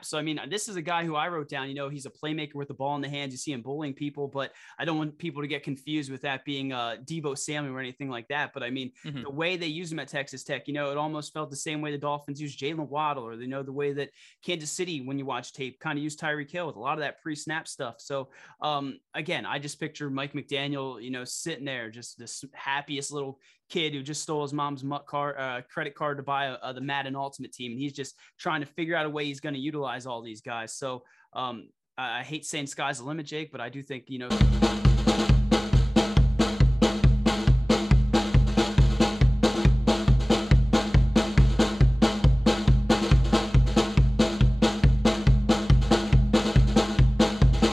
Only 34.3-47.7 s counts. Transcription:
34.41 kick
34.51 snare
34.62 snare
34.84 kick, snare
34.96 snare
35.07 snare
35.18 snare
35.29 kick
35.51 snare
35.73 kick, snare
35.96 snare
36.17 kick
36.39 snare
36.60 kick
36.82 snare
37.04 kick
37.26 snare
37.37 snare
37.47 kick
37.69 snare
37.91 kick
38.13 snare
38.24 snare
38.34 kick
38.46 snare
38.57 snare
38.78 kick, snare
38.89 snare
39.00 snare
39.21 kick
39.43 snare
39.54 snare
39.65 kick
39.87 snare
39.97 snare
40.08 kick
40.19 snare
40.30 snare
40.51 kick
40.73 snare
40.94 kick
41.16 snare
41.38 kick, snare
41.48 snare
41.59 snare
41.81 kick
42.02 snare
42.24 kick
42.46 snare
42.57 snare
42.68 kick
42.90 snare
43.01 snare
43.11 kick
43.23 snare
43.33 snare
43.54 kick
43.65 snare
43.76 snare
43.97 kick
44.19 snare
44.30 snare
44.41 kick
44.62 snare
44.84 kick
45.05 snare
45.27 kick
45.49 snare
45.70 kick
45.80 snare
45.91 snare
46.02 snare
46.13 kick
46.33 snare
46.44 snare
46.56 kick
46.66 snare
46.76 snare
46.87 snare
46.99 kick
47.19 snare
47.42 kick
47.52 snare
47.62 snare

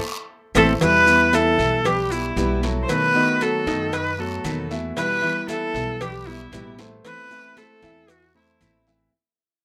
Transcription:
0.55 A1 E3 A3 C4 E4 A4 C5, cowbell, high conga, long guiro, claves, maracas
0.81 E2 B2 E3 G3 B3 E4 B4 E5, cowbell, long guiro, maracas
1.06 E3 G3 B3 E4, claves, maracas
1.33 E3 E4 A4 E5, cowbell, high conga, short guiro, maracas
1.58 B1 G3 B3 E4, short guiro, maracas
1.84 G3 G4 B4, muted steel-string acoustic guitar stroke, cowbell, high conga, low conga, long guiro, claves, maracas
2.11 G3 B3 E4, maracas
2.36 B1 B2 E3 G3 B3 E4 G4 B4, cowbell, high conga, short guiro, maracas
2.63 F#3 G3 B3 E4 F#4 A4, cowbell, high conga, short guiro, maracas
2.83 C5
2.88 B2 D#3 A3 B3 F#4 B4, cowbell, high conga, long guiro, claves, maracas
3.14 D#3 A3 B3 D#4 F#4 D#5
3.41 F#3 F#4 A4, cowbell, high conga, short guiro, claves, maracas
3.66 F#2 D#3 A3 B3 D#4 F#4 D#5, cowbell, high conga, short guiro, maracas
3.92 B4, muted steel-string acoustic guitar stroke, cowbell, high conga, long guiro, maracas
4.18 F#3 A3 B3 F#4 A4, high conga
4.44 E2 B2 D#3 A3 B3 F#4, cowbell, high conga, short guiro, claves, maracas
4.71 E3 A3 B3 E4 F#4 E5, high conga, short guiro, maracas
4.96 B2 E3 G3 B3 E4 B4 E5, cowbell, long guiro, maracas
5.22 E3 G3 B3 E4, high conga, claves
5.48 E3 E4 A4 E5, cowbell, high conga, short guiro, maracas
5.74 B1 G3 B3 E4, high conga, short guiro, maracas
6.01 G3 G4 B4, muted steel-string acoustic guitar stroke, cowbell, high conga, low conga, long guiro, claves, maracas
6.26 G3 B3 E4
6.52 A1 B2 E3 G3 B3 E4 G4 B4, cowbell, high conga, short guiro, maracas
6.78 G3 A3 B3 E4 A4 C5, cowbell, high conga, short guiro, maracas
7.04 E3 A3 C4 E4 B4, cowbell, long guiro, claves, maracas
7.30 E3 A3 C4 E4 E5, maracas
7.57 A3 A4 C5, cowbell, high conga, short guiro, claves, maracas
7.83 E2 E3 A3 C4 E4 E5, cowbell, high conga, short guiro, maracas
8.08 F#4, muted steel-string acoustic guitar stroke, cowbell, high conga, long guiro, maracas
8.35 A3 C4 E4 A4 C5
8.60 A1 E3 A3 C4 E4, cowbell, high conga, short guiro, claves, maracas
8.87 E3 A3 C4 E4 E5, short guiro, maracas

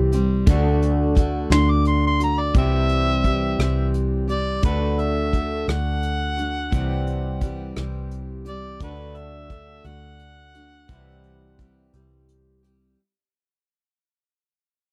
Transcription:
Already playing: C2 C3 E3 G3 C4 G4
0.12 G3 C4 G4, closed hi-hat
0.47 D2 D3 A3 D4 F#4, kick, closed hi-hat
0.82 closed hi-hat
1.15 D3 A3 D4 F#4, kick, closed hi-hat
1.50 D2 D3 A3 D4 F#4 C6, snare, closed hi-hat
1.71 D6
1.85 C6, closed hi-hat
2.07 C6
2.20 A3 D4 F#4, closed hi-hat
2.24 A#5
2.41 D5
2.55 C2 C3 E3 G3 C4 G4 E5, kick, closed hi-hat
2.89 closed hi-hat
3.24 E3 G3 C4 G4, kick, closed hi-hat
3.59 C2 C3 E3 G3 C4 G4, cross-stick, closed hi-hat
3.94 closed hi-hat
4.28 G3 C4 G4 D5, closed hi-hat
4.63 D2 D3 A3 D4 F#4 B4, kick, closed hi-hat
4.99 E5, closed hi-hat
5.32 D3 A3 D4 F#4, kick, closed hi-hat
5.68 D2 D3 A3 D4 F#4 F#5, cross-stick, closed hi-hat
6.03 closed hi-hat
6.37 A3 D4 F#4, closed hi-hat
6.72 C2 C3 E3 G3 C4 G4, kick, closed hi-hat
7.07 closed hi-hat
7.41 E3 G3 C4 G4, kick, closed hi-hat
7.76 C2 C3 E3 G3 C4 G4, cross-stick, closed hi-hat
8.11 closed hi-hat
8.45 G3 C4 G4 D5, closed hi-hat
8.80 D2 D3 A3 D4 F#4 B4, kick, closed hi-hat
9.15 E5, closed hi-hat
9.50 D3 A3 D4 F#4, kick, closed hi-hat
9.84 D2 D3 A3 D4 F#4 F#5, closed hi-hat
10.19 closed hi-hat
10.54 A3 D4 F#4, closed hi-hat
10.88 C2 C3 E3 G3 C4 E4 G4, kick, closed hi-hat
11.24 closed hi-hat
11.59 E3 G3 C4 G4, kick, closed hi-hat
11.93 C2 C3 E3 G3 C4 G4, closed hi-hat
12.29 closed hi-hat
12.63 G3 C4 G4, closed hi-hat

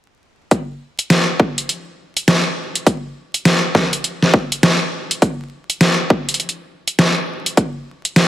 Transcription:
0.51 kick, closed hi-hat
0.99 closed hi-hat
1.10 snare, closed hi-hat
1.40 kick
1.58 closed hi-hat
1.69 closed hi-hat
2.17 closed hi-hat
2.28 snare, closed hi-hat
2.76 closed hi-hat
2.87 kick, closed hi-hat
3.34 closed hi-hat
3.45 snare, closed hi-hat
3.75 kick, snare
3.93 closed hi-hat
4.04 closed hi-hat
4.23 snare
4.34 kick
4.52 closed hi-hat
4.63 snare, closed hi-hat
5.11 closed hi-hat
5.22 kick, closed hi-hat
5.70 closed hi-hat
5.81 snare, closed hi-hat
6.10 kick
6.29 closed hi-hat
6.34 closed hi-hat
6.40 closed hi-hat
6.49 closed hi-hat
6.88 closed hi-hat
6.99 snare, closed hi-hat
7.46 closed hi-hat
7.57 kick, closed hi-hat
8.05 closed hi-hat
8.16 snare, closed hi-hat

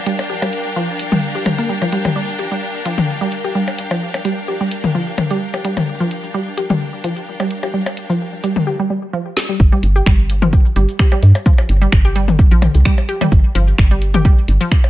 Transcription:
Already playing: D4 A#4 F5 G5
0.06 G3, closed hi-hat
0.19 percussion blips
0.30 G4
0.42 G3, percussion blips, cabasa
0.53 closed hi-hat
0.76 F3
0.99 closed hi-hat
1.12 G3, mid tom
1.35 G4, cabasa
1.46 G3, closed hi-hat, mid tom, percussion blips
1.58 A#3, closed hi-hat, cabasa
1.69 G3
1.82 F3, percussion blips
1.92 G3, closed hi-hat
2.05 G3, closed hi-hat, mid tom, percussion blips, cabasa
2.16 G3
2.28 cabasa
2.39 G4, closed hi-hat
2.51 G3, cabasa
2.85 F3, closed hi-hat, cabasa
2.98 mid tom
3.21 G3
3.32 closed hi-hat
3.44 G4, closed hi-hat, cabasa
3.55 G3
3.68 percussion blips, cabasa
3.79 closed hi-hat
3.91 F3, percussion blips
4.14 percussion blips, cabasa
4.25 G3, closed hi-hat
4.48 G4
4.61 G3
4.71 closed hi-hat
4.84 mid tom
4.95 F3
5.07 cabasa
5.18 closed hi-hat, mid tom, percussion blips
5.31 G3, closed hi-hat, cabasa
5.54 G4, percussion blips
5.65 G3, closed hi-hat
5.77 mid tom, percussion blips, cabasa
6.00 F3, cabasa
6.11 closed hi-hat
6.24 cabasa
6.34 G3
6.57 G4, closed hi-hat, cabasa
6.70 G3, mid tom
7.04 F3, closed hi-hat
7.17 closed hi-hat, cabasa
7.40 G3, percussion blips, cabasa
7.51 closed hi-hat
7.63 G4, percussion blips
7.74 G3
7.86 percussion blips, cabasa
7.97 closed hi-hat
8.10 F3, cabasa
8.44 G3, closed hi-hat, cabasa
8.56 mid tom
8.67 G4
8.79 G3
8.90 G3
9.13 F3
9.37 snare
9.49 G3
9.60 G1, kick, cabasa
9.72 G3
9.83 G1, closed hi-hat
9.96 G4, cabasa
10.06 G1 G3, finger snap, kick, cabasa
10.19 cabasa
10.30 closed hi-hat
10.42 F3, mid tom, cabasa
10.53 kick, cabasa
10.65 cabasa
10.76 G1 G3, closed hi-hat
10.89 closed hi-hat, cabasa
10.99 G4, finger snap, kick, cabasa
11.12 G3, percussion blips, cabasa
11.23 G2, closed hi-hat
11.35 percussion blips, cabasa
11.46 F3, kick, cabasa
11.58 percussion blips
11.69 G1, closed hi-hat
11.81 G3, cabasa
11.92 G1, finger snap, kick, cabasa
12.05 G4, cabasa
12.15 G3, closed hi-hat
12.28 mid tom, cabasa
12.39 kick, cabasa
12.51 A#1 F3, cabasa
12.62 closed hi-hat, mid tom, percussion blips
12.75 C2, closed hi-hat, cabasa
12.85 G3, finger snap, kick, cabasa
12.98 percussion blips, cabasa
13.09 G4, closed hi-hat
13.21 G3, mid tom, percussion blips, cabasa
13.32 G1, kick, cabasa
13.55 G1 F3, closed hi-hat
13.68 cabasa
13.78 G1, finger snap, kick, cabasa
13.91 G3, cabasa
14.02 closed hi-hat
14.14 G4, mid tom, cabasa
14.25 G3, kick, cabasa
14.38 cabasa
14.48 G1, closed hi-hat
14.61 F3, closed hi-hat, cabasa
14.71 finger snap, kick, cabasa
14.84 percussion blips, cabasa

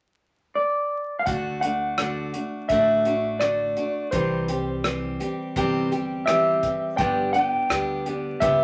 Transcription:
0.55 D5
1.19 F5
1.26 D2 D3 A3 D4 F#4 F#5, kick, closed hi-hat
1.61 A3 D4 F#4 F#5, closed hi-hat
1.98 D3 A3 D4, cross-stick, closed hi-hat
2.02 F#4
2.33 A3 D4 F#4, closed hi-hat
2.69 A1 D3 A3 D4 F#4 E5, kick, closed hi-hat
3.05 A3 D4 F#4, closed hi-hat
3.40 D3 A3 D5, cross-stick, closed hi-hat
3.44 D4 F#4
3.77 A3 D4 F#4, closed hi-hat
4.11 C2 C3 E3 G3 C4 G4 C5, kick, closed hi-hat
4.48 G3 C4 G4, closed hi-hat
4.84 E3 G3 C4 G4, cross-stick, closed hi-hat
5.20 G3 C4 G4, closed hi-hat
5.56 G1 C3 E3 G3 C4 G4, kick, closed hi-hat
5.91 G3 C4 G4, closed hi-hat
6.26 E3 G3 C4 E5, cross-stick, closed hi-hat
6.30 G4
6.63 G3 C4 G4, kick, closed hi-hat
6.97 G1 G2 D3 G3 B3 D4 G4 G5, kick, closed hi-hat
7.33 G3 B3 D4 G4 G5, closed hi-hat
7.69 D2 G3 B3 D4 G4, cross-stick, closed hi-hat
8.06 G3 B3 D4 G4, closed hi-hat
8.40 C#2 G2 G3 B3 D4 G4 E5, kick, closed hi-hat

